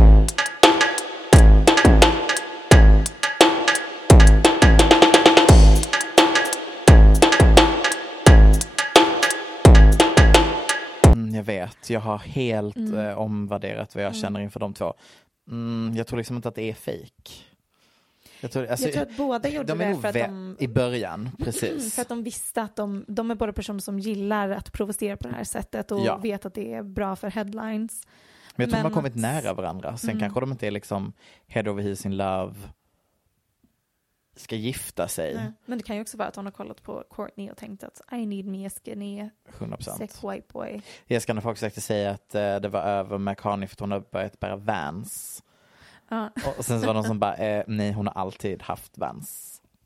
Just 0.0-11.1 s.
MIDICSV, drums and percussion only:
0, 0, Header, 1, 3, 480
1, 0, Start_track
1, 0, Tempo, 346821
1, 1838, Time_signature, 4, 2, 24, 8
1, 15408, End_track
2, 0, Start_track
2, 0, Title_t, "Struck metal"
2, 531, Note_on_c, 9, 77, 50
2, 670, Note_off_c, 9, 77, 0
2, 1118, Note_on_c, 9, 77, 75
2, 1256, Note_off_c, 9, 77, 0
2, 1837, Note_on_c, 9, 77, 55
2, 1975, Note_off_c, 9, 77, 0
2, 2453, Note_on_c, 9, 77, 79
2, 2592, Note_off_c, 9, 77, 0
2, 3172, Note_on_c, 9, 77, 50
2, 3310, Note_off_c, 9, 77, 0
2, 3758, Note_on_c, 9, 77, 83
2, 3896, Note_off_c, 9, 77, 0
2, 4474, Note_on_c, 9, 77, 51
2, 4612, Note_off_c, 9, 77, 0
2, 5089, Note_on_c, 9, 77, 80
2, 5228, Note_off_c, 9, 77, 0
2, 5811, Note_on_c, 9, 77, 59
2, 5949, Note_off_c, 9, 77, 0
2, 6394, Note_on_c, 9, 77, 78
2, 6532, Note_off_c, 9, 77, 0
2, 7113, Note_on_c, 9, 77, 57
2, 7251, Note_off_c, 9, 77, 0
2, 8210, Note_on_c, 9, 77, 55
2, 8348, Note_off_c, 9, 77, 0
2, 8794, Note_on_c, 9, 77, 81
2, 8932, Note_off_c, 9, 77, 0
2, 9516, Note_on_c, 9, 77, 55
2, 9654, Note_off_c, 9, 77, 0
2, 10134, Note_on_c, 9, 77, 79
2, 10272, Note_off_c, 9, 77, 0
2, 10856, Note_on_c, 9, 77, 55
2, 10995, Note_off_c, 9, 77, 0
2, 11438, Note_on_c, 9, 77, 78
2, 11577, Note_off_c, 9, 77, 0
2, 12158, Note_on_c, 9, 77, 50
2, 12297, Note_off_c, 9, 77, 0
2, 12771, Note_on_c, 9, 77, 77
2, 12909, Note_off_c, 9, 77, 0
2, 13491, Note_on_c, 9, 77, 51
2, 13630, Note_off_c, 9, 77, 0
2, 14081, Note_on_c, 9, 77, 76
2, 14219, Note_off_c, 9, 77, 0
2, 14798, Note_on_c, 9, 77, 51
2, 14936, Note_off_c, 9, 77, 0
2, 15408, End_track
3, 0, Start_track
3, 0, Title_t, "Drums"
3, 395, Note_on_c, 9, 42, 62
3, 533, Note_off_c, 9, 42, 0
3, 635, Note_on_c, 9, 42, 35
3, 774, Note_off_c, 9, 42, 0
3, 876, Note_on_c, 9, 38, 120
3, 876, Note_on_c, 9, 42, 73
3, 1015, Note_off_c, 9, 38, 0
3, 1015, Note_off_c, 9, 42, 0
3, 1357, Note_on_c, 9, 42, 66
3, 1496, Note_off_c, 9, 42, 0
3, 1837, Note_on_c, 9, 36, 116
3, 1837, Note_on_c, 9, 42, 70
3, 1882, Note_off_c, 9, 42, 0
3, 1882, Note_on_c, 9, 42, 60
3, 1917, Note_off_c, 9, 42, 0
3, 1917, Note_on_c, 9, 42, 50
3, 1975, Note_off_c, 9, 36, 0
3, 2055, Note_off_c, 9, 42, 0
3, 2318, Note_on_c, 9, 38, 61
3, 2318, Note_on_c, 9, 42, 61
3, 2457, Note_off_c, 9, 38, 0
3, 2457, Note_off_c, 9, 42, 0
3, 2556, Note_on_c, 9, 36, 60
3, 2559, Note_on_c, 9, 42, 34
3, 2695, Note_off_c, 9, 36, 0
3, 2698, Note_off_c, 9, 42, 0
3, 2796, Note_on_c, 9, 38, 116
3, 2796, Note_on_c, 9, 42, 76
3, 2935, Note_off_c, 9, 38, 0
3, 2935, Note_off_c, 9, 42, 0
3, 3275, Note_on_c, 9, 42, 65
3, 3413, Note_off_c, 9, 42, 0
3, 3754, Note_on_c, 9, 36, 115
3, 3758, Note_on_c, 9, 42, 77
3, 3893, Note_off_c, 9, 36, 0
3, 3896, Note_off_c, 9, 42, 0
3, 4234, Note_on_c, 9, 42, 64
3, 4373, Note_off_c, 9, 42, 0
3, 4474, Note_on_c, 9, 42, 34
3, 4612, Note_off_c, 9, 42, 0
3, 4715, Note_on_c, 9, 38, 110
3, 4715, Note_on_c, 9, 42, 78
3, 4853, Note_off_c, 9, 38, 0
3, 4853, Note_off_c, 9, 42, 0
3, 5194, Note_on_c, 9, 42, 65
3, 5332, Note_off_c, 9, 42, 0
3, 5673, Note_on_c, 9, 42, 83
3, 5676, Note_on_c, 9, 36, 116
3, 5812, Note_off_c, 9, 42, 0
3, 5814, Note_off_c, 9, 36, 0
3, 5912, Note_on_c, 9, 42, 38
3, 6050, Note_off_c, 9, 42, 0
3, 6153, Note_on_c, 9, 38, 58
3, 6153, Note_on_c, 9, 42, 66
3, 6292, Note_off_c, 9, 38, 0
3, 6292, Note_off_c, 9, 42, 0
3, 6394, Note_on_c, 9, 42, 36
3, 6397, Note_on_c, 9, 36, 60
3, 6532, Note_off_c, 9, 42, 0
3, 6535, Note_off_c, 9, 36, 0
3, 6633, Note_on_c, 9, 38, 65
3, 6633, Note_on_c, 9, 42, 81
3, 6771, Note_off_c, 9, 38, 0
3, 6771, Note_off_c, 9, 42, 0
3, 6794, Note_on_c, 9, 38, 78
3, 6933, Note_off_c, 9, 38, 0
3, 6950, Note_on_c, 9, 38, 84
3, 7088, Note_off_c, 9, 38, 0
3, 7113, Note_on_c, 9, 38, 91
3, 7113, Note_on_c, 9, 42, 69
3, 7251, Note_off_c, 9, 38, 0
3, 7251, Note_off_c, 9, 42, 0
3, 7275, Note_on_c, 9, 38, 94
3, 7414, Note_off_c, 9, 38, 0
3, 7432, Note_on_c, 9, 38, 100
3, 7570, Note_off_c, 9, 38, 0
3, 7593, Note_on_c, 9, 42, 84
3, 7593, Note_on_c, 9, 49, 78
3, 7596, Note_on_c, 9, 36, 118
3, 7731, Note_off_c, 9, 42, 0
3, 7731, Note_off_c, 9, 49, 0
3, 7734, Note_off_c, 9, 36, 0
3, 7967, Note_on_c, 9, 82, 67
3, 8072, Note_on_c, 9, 42, 70
3, 8106, Note_off_c, 9, 82, 0
3, 8210, Note_off_c, 9, 42, 0
3, 8314, Note_on_c, 9, 42, 37
3, 8452, Note_off_c, 9, 42, 0
3, 8550, Note_on_c, 9, 38, 120
3, 8550, Note_on_c, 9, 42, 83
3, 8550, Note_on_c, 9, 82, 68
3, 8689, Note_off_c, 9, 38, 0
3, 8689, Note_off_c, 9, 42, 0
3, 8689, Note_off_c, 9, 82, 0
3, 8929, Note_on_c, 9, 82, 67
3, 9035, Note_on_c, 9, 42, 72
3, 9068, Note_off_c, 9, 82, 0
3, 9173, Note_off_c, 9, 42, 0
3, 9516, Note_on_c, 9, 42, 88
3, 9518, Note_on_c, 9, 36, 126
3, 9654, Note_off_c, 9, 42, 0
3, 9657, Note_off_c, 9, 36, 0
3, 9893, Note_on_c, 9, 82, 65
3, 9997, Note_on_c, 9, 38, 63
3, 9997, Note_on_c, 9, 42, 68
3, 10031, Note_off_c, 9, 82, 0
3, 10135, Note_off_c, 9, 38, 0
3, 10135, Note_off_c, 9, 42, 0
3, 10238, Note_on_c, 9, 36, 64
3, 10239, Note_on_c, 9, 42, 39
3, 10377, Note_off_c, 9, 36, 0
3, 10378, Note_off_c, 9, 42, 0
3, 10480, Note_on_c, 9, 38, 123
3, 10480, Note_on_c, 9, 42, 84
3, 10618, Note_off_c, 9, 38, 0
3, 10618, Note_off_c, 9, 42, 0
3, 10959, Note_on_c, 9, 42, 70
3, 11097, Note_off_c, 9, 42, 0
3, 11438, Note_on_c, 9, 42, 83
3, 11439, Note_on_c, 9, 36, 126
3, 11577, Note_off_c, 9, 36, 0
3, 11577, Note_off_c, 9, 42, 0
3, 11813, Note_on_c, 9, 82, 63
3, 11918, Note_on_c, 9, 42, 68
3, 11951, Note_off_c, 9, 82, 0
3, 12056, Note_off_c, 9, 42, 0
3, 12158, Note_on_c, 9, 42, 35
3, 12297, Note_off_c, 9, 42, 0
3, 12397, Note_on_c, 9, 38, 121
3, 12397, Note_on_c, 9, 42, 82
3, 12397, Note_on_c, 9, 82, 62
3, 12535, Note_off_c, 9, 38, 0
3, 12535, Note_off_c, 9, 42, 0
3, 12535, Note_off_c, 9, 82, 0
3, 12771, Note_on_c, 9, 82, 64
3, 12878, Note_on_c, 9, 42, 69
3, 12909, Note_off_c, 9, 82, 0
3, 13017, Note_off_c, 9, 42, 0
3, 13356, Note_on_c, 9, 36, 127
3, 13356, Note_on_c, 9, 42, 81
3, 13494, Note_off_c, 9, 36, 0
3, 13494, Note_off_c, 9, 42, 0
3, 13731, Note_on_c, 9, 82, 66
3, 13837, Note_on_c, 9, 38, 65
3, 13837, Note_on_c, 9, 42, 66
3, 13870, Note_off_c, 9, 82, 0
3, 13975, Note_off_c, 9, 38, 0
3, 13975, Note_off_c, 9, 42, 0
3, 14077, Note_on_c, 9, 36, 64
3, 14081, Note_on_c, 9, 42, 36
3, 14215, Note_off_c, 9, 36, 0
3, 14219, Note_off_c, 9, 42, 0
3, 14317, Note_on_c, 9, 38, 120
3, 14317, Note_on_c, 9, 42, 78
3, 14455, Note_off_c, 9, 38, 0
3, 14455, Note_off_c, 9, 42, 0
3, 14798, Note_on_c, 9, 42, 67
3, 14936, Note_off_c, 9, 42, 0
3, 15276, Note_on_c, 9, 36, 118
3, 15277, Note_on_c, 9, 42, 79
3, 15408, Note_off_c, 9, 36, 0
3, 15408, Note_off_c, 9, 42, 0
3, 15408, End_track
0, 0, End_of_file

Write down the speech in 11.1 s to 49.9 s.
Mm, jag vet, jag har helt Mm. eh, omvärderat vad jag Mm. känner inför de två. Mm, jag tror liksom inte att det är fake. Jag tror, alltså, jag tror att båda gjorde de är det för att de... I början, precis. För att de visste att de, de är båda personer som gillar att provocera på det här sättet och Ja. vet att det är bra för headlines. Men jag tror de har Men kommit nära varandra. Sen Mm. kanske de inte är liksom head over heels in love, ska gifta sig. Nej. Men det kan ju också vara att hon har kollat på Courtney och tänkt att I need me a skinny 100%. sick white boy. Jessica har faktiskt försökte säga att eh, det var över med Kanye för att hon har börjat bära Vans. Ja. Och sen så var det någon som bara, eh, nej hon har alltid haft Vans.